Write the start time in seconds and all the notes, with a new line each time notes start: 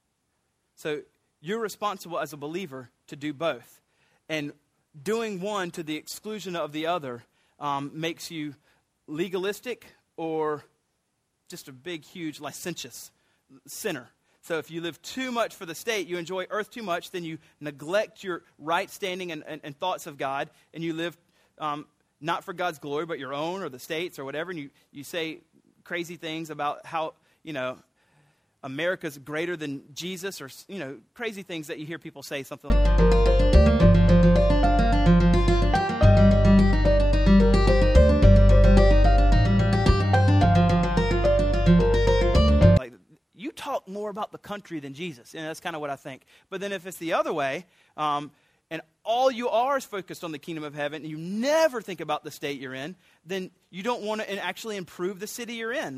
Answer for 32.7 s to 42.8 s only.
Already playing: G1 D5
32.72 D4
32.85 F3
32.98 F3 A#4
33.12 F4
33.26 F4 C5
33.39 D4
33.53 D2 G4 D5
33.66 A#3
33.80 G1 F3 D5
33.94 F3
34.08 F3 C5
34.23 F3
34.35 F4 D5
34.50 D4
34.63 D4 F5
34.79 A#3
34.92 D4
35.06 F3
35.20 F3
35.33 F4
35.48 F4
35.62 D4
35.74 G4 G5
35.89 A#3
36.01 G1 G3 D#5
36.17 G3
36.31 G3
36.45 G3
36.59 G4
36.73 D#4
36.85 D#4 D5
37.00 D4
37.13 D#4
37.26 G3
37.40 G3 A#4
37.54 G4
37.67 G4 C5
37.81 D#4
37.95 D2 C5 D5
38.09 D4
38.22 G1 G3 D5
38.36 G3
38.49 G3 C5
38.54 D5
38.64 G3 C5
38.77 G4 D5
38.91 D#4
39.04 D#4 F5
39.18 D4
39.32 A1 D#4
39.45 G3
39.59 G3
39.73 G4
39.86 G2 G4
40.00 D#4
40.13 C5 G5
40.28 D4
40.41 G1 F3 F5
40.55 F3
40.69 F3
40.83 F3
40.97 A#4
41.11 F4
41.24 F4 D5
41.39 D4
41.53 F4
41.66 F3
41.79 F3 A#4
41.94 A#4
42.07 A#4 C5
42.21 F4
42.34 D2 D5
42.48 D4
42.61 G1 F3 D5